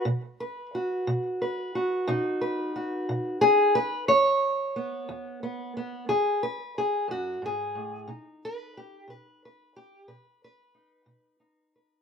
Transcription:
0, 0, Header, 1, 2, 480
1, 0, Start_track
1, 0, Tempo, 668151
1, 43, Time_signature, 12, 3, 24, 8
1, 8633, End_track
2, 0, Start_track
2, 0, Title_t, "Steel-string acoustic guitar"
2, 0, Program_c, 0, 25
2, 36, Note_on_c, 0, 47, 73
2, 290, Note_on_c, 0, 71, 46
2, 473, Note_off_c, 0, 47, 0
2, 537, Note_on_c, 0, 66, 41
2, 770, Note_on_c, 0, 47, 75
2, 1015, Note_off_c, 0, 71, 0
2, 1017, Note_on_c, 0, 71, 44
2, 1200, Note_off_c, 0, 47, 0
2, 1250, Note_off_c, 0, 66, 0
2, 1258, Note_on_c, 0, 66, 47
2, 1490, Note_on_c, 0, 47, 87
2, 1494, Note_on_c, 0, 63, 55
2, 1731, Note_off_c, 0, 71, 0
2, 1734, Note_on_c, 0, 71, 56
2, 1921, Note_off_c, 0, 47, 0
2, 1973, Note_off_c, 0, 66, 0
2, 1981, Note_on_c, 0, 66, 45
2, 2219, Note_on_c, 0, 47, 76
2, 2449, Note_off_c, 0, 66, 0
2, 2452, Note_on_c, 0, 68, 111
2, 2646, Note_off_c, 0, 47, 0
2, 2690, Note_off_c, 0, 68, 0
2, 2692, Note_off_c, 0, 71, 0
2, 2695, Note_on_c, 0, 71, 89
2, 2903, Note_off_c, 0, 63, 0
2, 2930, Note_off_c, 0, 71, 0
2, 2933, Note_on_c, 0, 73, 118
2, 2936, Note_on_c, 0, 40, 74
2, 3364, Note_off_c, 0, 40, 0
2, 3420, Note_on_c, 0, 59, 48
2, 3655, Note_on_c, 0, 40, 70
2, 3898, Note_off_c, 0, 59, 0
2, 3901, Note_on_c, 0, 59, 50
2, 4084, Note_off_c, 0, 40, 0
2, 4141, Note_off_c, 0, 59, 0
2, 4144, Note_on_c, 0, 59, 52
2, 4371, Note_off_c, 0, 59, 0
2, 4371, Note_off_c, 0, 73, 0
2, 4374, Note_on_c, 0, 40, 86
2, 4374, Note_on_c, 0, 68, 86
2, 4610, Note_off_c, 0, 68, 0
2, 4619, Note_on_c, 0, 71, 85
2, 4803, Note_off_c, 0, 40, 0
2, 4854, Note_off_c, 0, 71, 0
2, 4871, Note_on_c, 0, 68, 95
2, 5085, Note_on_c, 0, 42, 67
2, 5099, Note_off_c, 0, 68, 0
2, 5107, Note_on_c, 0, 66, 98
2, 5326, Note_off_c, 0, 42, 0
2, 5330, Note_on_c, 0, 44, 66
2, 5338, Note_off_c, 0, 66, 0
2, 5356, Note_on_c, 0, 68, 106
2, 5569, Note_off_c, 0, 44, 0
2, 5569, Note_on_c, 0, 45, 64
2, 5801, Note_on_c, 0, 47, 77
2, 5804, Note_on_c, 0, 63, 54
2, 5808, Note_off_c, 0, 45, 0
2, 5822, Note_off_c, 0, 68, 0
2, 6070, Note_on_c, 0, 71, 127
2, 6236, Note_off_c, 0, 47, 0
2, 6298, Note_off_c, 0, 71, 0
2, 6303, Note_on_c, 0, 67, 96
2, 6520, Note_on_c, 0, 47, 73
2, 6534, Note_off_c, 0, 67, 0
2, 6538, Note_on_c, 0, 71, 79
2, 6772, Note_off_c, 0, 71, 0
2, 6791, Note_on_c, 0, 71, 81
2, 6954, Note_off_c, 0, 47, 0
2, 7014, Note_on_c, 0, 67, 105
2, 7018, Note_off_c, 0, 71, 0
2, 7241, Note_on_c, 0, 47, 85
2, 7242, Note_on_c, 0, 71, 88
2, 7249, Note_off_c, 0, 67, 0
2, 7482, Note_off_c, 0, 71, 0
2, 7503, Note_on_c, 0, 71, 109
2, 7675, Note_off_c, 0, 47, 0
2, 7712, Note_off_c, 0, 63, 0
2, 7720, Note_on_c, 0, 63, 44
2, 7945, Note_on_c, 0, 47, 80
2, 8180, Note_off_c, 0, 63, 0
2, 8189, Note_on_c, 0, 63, 47
2, 8385, Note_off_c, 0, 47, 0
2, 8437, Note_off_c, 0, 71, 0
2, 8445, Note_on_c, 0, 71, 52
2, 8633, Note_off_c, 0, 63, 0
2, 8633, Note_off_c, 0, 71, 0
2, 8633, End_track
0, 0, End_of_file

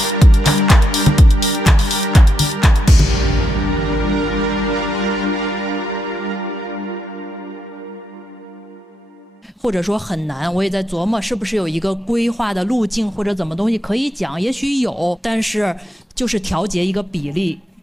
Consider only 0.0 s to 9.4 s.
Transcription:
0, 0, Header, 1, 4, 480
1, 0, Start_track
1, 0, Key_signature, -2, "minor"
1, 0, Tempo, 483871
1, 1172, Time_signature, 4, 2, 24, 8
1, 9344, End_track
2, 0, Start_track
2, 0, Title_t, "Ambient pad"
2, 0, Program_c, 0, 92
2, 0, Note_on_c, 0, 55, 81
2, 0, Note_on_c, 0, 62, 76
2, 0, Note_on_c, 0, 67, 70
2, 0, Note_on_c, 0, 70, 88
2, 2812, Note_off_c, 0, 55, 0
2, 2812, Note_off_c, 0, 62, 0
2, 2812, Note_off_c, 0, 70, 0
2, 2816, Note_off_c, 0, 67, 0
2, 2851, Note_on_c, 0, 70, 86
2, 2852, Note_on_c, 0, 55, 80
2, 2852, Note_on_c, 0, 62, 71
2, 2852, Note_on_c, 0, 65, 74
2, 7524, Note_off_c, 0, 70, 0
2, 7525, Note_off_c, 0, 55, 0
2, 7525, Note_off_c, 0, 62, 0
2, 7526, Note_off_c, 0, 65, 0
2, 9344, End_track
3, 0, Start_track
3, 0, Title_t, "Impact"
3, 0, Program_c, 1, 103
3, 2853, Note_on_c, 1, 60, 58
3, 7566, Note_off_c, 1, 60, 0
3, 9344, End_track
4, 0, Start_track
4, 0, Title_t, "Drums"
4, 95, Note_on_c, 9, 42, 37
4, 195, Note_off_c, 9, 42, 0
4, 213, Note_on_c, 9, 36, 119
4, 214, Note_on_c, 9, 42, 79
4, 313, Note_off_c, 9, 36, 0
4, 313, Note_off_c, 9, 42, 0
4, 335, Note_on_c, 9, 42, 35
4, 435, Note_off_c, 9, 42, 0
4, 453, Note_on_c, 9, 39, 59
4, 453, Note_on_c, 9, 46, 105
4, 455, Note_on_c, 9, 63, 70
4, 552, Note_off_c, 9, 39, 0
4, 553, Note_off_c, 9, 46, 0
4, 554, Note_off_c, 9, 63, 0
4, 575, Note_on_c, 9, 42, 35
4, 674, Note_off_c, 9, 42, 0
4, 693, Note_on_c, 9, 36, 98
4, 693, Note_on_c, 9, 39, 113
4, 693, Note_on_c, 9, 42, 90
4, 792, Note_off_c, 9, 39, 0
4, 793, Note_off_c, 9, 36, 0
4, 793, Note_off_c, 9, 42, 0
4, 815, Note_on_c, 9, 42, 35
4, 914, Note_off_c, 9, 42, 0
4, 932, Note_on_c, 9, 46, 103
4, 1032, Note_off_c, 9, 46, 0
4, 1054, Note_on_c, 9, 42, 37
4, 1054, Note_on_c, 9, 63, 94
4, 1153, Note_off_c, 9, 42, 0
4, 1154, Note_off_c, 9, 63, 0
4, 1172, Note_on_c, 9, 42, 83
4, 1173, Note_on_c, 9, 36, 116
4, 1271, Note_off_c, 9, 42, 0
4, 1272, Note_off_c, 9, 36, 0
4, 1295, Note_on_c, 9, 42, 36
4, 1394, Note_off_c, 9, 42, 0
4, 1413, Note_on_c, 9, 46, 99
4, 1512, Note_off_c, 9, 46, 0
4, 1535, Note_on_c, 9, 42, 33
4, 1634, Note_off_c, 9, 42, 0
4, 1646, Note_on_c, 9, 63, 88
4, 1653, Note_on_c, 9, 36, 101
4, 1653, Note_on_c, 9, 39, 107
4, 1653, Note_on_c, 9, 42, 83
4, 1745, Note_off_c, 9, 63, 0
4, 1752, Note_off_c, 9, 36, 0
4, 1752, Note_off_c, 9, 39, 0
4, 1752, Note_off_c, 9, 42, 0
4, 1775, Note_on_c, 9, 46, 59
4, 1874, Note_off_c, 9, 46, 0
4, 1892, Note_on_c, 9, 46, 101
4, 1991, Note_off_c, 9, 46, 0
4, 2014, Note_on_c, 9, 42, 36
4, 2113, Note_off_c, 9, 42, 0
4, 2132, Note_on_c, 9, 39, 53
4, 2133, Note_on_c, 9, 36, 116
4, 2133, Note_on_c, 9, 42, 76
4, 2231, Note_off_c, 9, 39, 0
4, 2232, Note_off_c, 9, 36, 0
4, 2232, Note_off_c, 9, 42, 0
4, 2254, Note_on_c, 9, 42, 35
4, 2353, Note_off_c, 9, 42, 0
4, 2372, Note_on_c, 9, 46, 99
4, 2375, Note_on_c, 9, 63, 60
4, 2471, Note_off_c, 9, 46, 0
4, 2474, Note_off_c, 9, 63, 0
4, 2494, Note_on_c, 9, 42, 35
4, 2593, Note_off_c, 9, 42, 0
4, 2613, Note_on_c, 9, 36, 97
4, 2613, Note_on_c, 9, 39, 107
4, 2613, Note_on_c, 9, 42, 84
4, 2712, Note_off_c, 9, 36, 0
4, 2712, Note_off_c, 9, 39, 0
4, 2712, Note_off_c, 9, 42, 0
4, 2734, Note_on_c, 9, 42, 33
4, 2833, Note_off_c, 9, 42, 0
4, 2852, Note_on_c, 9, 36, 101
4, 2852, Note_on_c, 9, 49, 76
4, 2951, Note_off_c, 9, 49, 0
4, 2952, Note_off_c, 9, 36, 0
4, 2969, Note_on_c, 9, 63, 89
4, 3069, Note_off_c, 9, 63, 0
4, 9344, End_track
0, 0, End_of_file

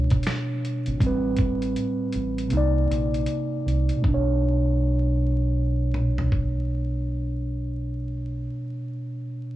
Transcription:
0, 0, Header, 1, 4, 480
1, 0, Start_track
1, 0, Tempo, 759494
1, 635, Time_signature, 4, 2, 24, 8
1, 6039, End_track
2, 0, Start_track
2, 0, Title_t, "Tine electric piano"
2, 0, Program_c, 0, 4
2, 0, Control_c, 0, 64, 127
2, 0, Note_on_c, 0, 47, 72
2, 0, Note_on_c, 0, 57, 69
2, 0, Note_on_c, 0, 62, 67
2, 0, Note_on_c, 0, 73, 74
2, 598, Note_off_c, 0, 47, 0
2, 608, Note_off_c, 0, 57, 0
2, 617, Note_off_c, 0, 62, 0
2, 617, Note_on_c, 0, 45, 70
2, 627, Note_off_c, 0, 73, 0
2, 635, Note_on_c, 0, 55, 76
2, 643, Control_c, 0, 64, 0
2, 654, Note_on_c, 0, 60, 67
2, 673, Note_on_c, 0, 71, 80
2, 755, Control_c, 0, 64, 127
2, 1567, Note_off_c, 0, 45, 0
2, 1568, Note_on_c, 0, 48, 74
2, 1576, Note_off_c, 0, 55, 0
2, 1586, Note_off_c, 0, 60, 0
2, 1587, Note_on_c, 0, 58, 61
2, 1595, Note_off_c, 0, 71, 0
2, 1603, Control_c, 0, 64, 0
2, 1605, Note_on_c, 0, 63, 67
2, 1624, Note_on_c, 0, 74, 80
2, 1694, Control_c, 0, 64, 127
2, 2504, Note_on_c, 0, 47, 71
2, 2522, Note_off_c, 0, 48, 0
2, 2532, Note_off_c, 0, 58, 0
2, 2541, Note_off_c, 0, 63, 0
2, 2541, Note_on_c, 0, 57, 64
2, 2551, Note_off_c, 0, 74, 0
2, 2565, Control_c, 0, 64, 0
2, 2580, Note_on_c, 0, 62, 63
2, 2616, Note_on_c, 0, 73, 80
2, 2661, Control_c, 0, 64, 127
2, 5294, Note_off_c, 0, 47, 0
2, 5331, Note_off_c, 0, 57, 0
2, 5370, Note_off_c, 0, 62, 0
2, 5406, Note_off_c, 0, 73, 0
2, 6039, End_track
3, 0, Start_track
3, 0, Title_t, "Fingered electric bass"
3, 0, Program_c, 1, 33
3, 550, Note_on_c, 1, 32, 85
3, 630, Note_off_c, 1, 32, 0
3, 636, Note_on_c, 1, 33, 101
3, 859, Note_off_c, 1, 33, 0
3, 876, Note_on_c, 1, 33, 88
3, 1099, Note_off_c, 1, 33, 0
3, 1358, Note_on_c, 1, 33, 77
3, 1580, Note_off_c, 1, 33, 0
3, 1595, Note_on_c, 1, 36, 80
3, 1819, Note_off_c, 1, 36, 0
3, 1836, Note_on_c, 1, 34, 78
3, 2059, Note_off_c, 1, 34, 0
3, 2315, Note_on_c, 1, 36, 73
3, 2458, Note_off_c, 1, 36, 0
3, 2555, Note_on_c, 1, 35, 83
3, 5345, Note_off_c, 1, 35, 0
3, 6039, End_track
4, 0, Start_track
4, 0, Title_t, "Drums"
4, 66, Note_on_c, 9, 42, 51
4, 73, Note_on_c, 9, 36, 92
4, 129, Note_off_c, 9, 42, 0
4, 136, Note_off_c, 9, 36, 0
4, 145, Note_on_c, 9, 42, 72
4, 169, Note_on_c, 9, 38, 112
4, 170, Note_on_c, 9, 26, 85
4, 209, Note_off_c, 9, 42, 0
4, 232, Note_off_c, 9, 38, 0
4, 233, Note_off_c, 9, 26, 0
4, 409, Note_on_c, 9, 42, 50
4, 472, Note_off_c, 9, 42, 0
4, 543, Note_on_c, 9, 42, 50
4, 606, Note_off_c, 9, 42, 0
4, 635, Note_on_c, 9, 36, 115
4, 641, Note_on_c, 9, 42, 82
4, 698, Note_off_c, 9, 36, 0
4, 705, Note_off_c, 9, 42, 0
4, 863, Note_on_c, 9, 42, 57
4, 876, Note_on_c, 9, 36, 71
4, 926, Note_off_c, 9, 42, 0
4, 939, Note_off_c, 9, 36, 0
4, 1024, Note_on_c, 9, 42, 51
4, 1087, Note_off_c, 9, 42, 0
4, 1114, Note_on_c, 9, 42, 81
4, 1177, Note_off_c, 9, 42, 0
4, 1343, Note_on_c, 9, 42, 68
4, 1406, Note_off_c, 9, 42, 0
4, 1505, Note_on_c, 9, 42, 47
4, 1569, Note_off_c, 9, 42, 0
4, 1581, Note_on_c, 9, 42, 71
4, 1644, Note_off_c, 9, 42, 0
4, 1842, Note_on_c, 9, 42, 58
4, 1905, Note_off_c, 9, 42, 0
4, 1987, Note_on_c, 9, 42, 44
4, 2050, Note_off_c, 9, 42, 0
4, 2063, Note_on_c, 9, 42, 68
4, 2126, Note_off_c, 9, 42, 0
4, 2326, Note_on_c, 9, 42, 45
4, 2389, Note_off_c, 9, 42, 0
4, 2459, Note_on_c, 9, 42, 45
4, 2522, Note_off_c, 9, 42, 0
4, 2553, Note_on_c, 9, 36, 94
4, 2616, Note_off_c, 9, 36, 0
4, 3755, Note_on_c, 9, 47, 57
4, 3818, Note_off_c, 9, 47, 0
4, 3907, Note_on_c, 9, 43, 66
4, 3970, Note_off_c, 9, 43, 0
4, 3994, Note_on_c, 9, 36, 76
4, 4057, Note_off_c, 9, 36, 0
4, 6039, End_track
0, 0, End_of_file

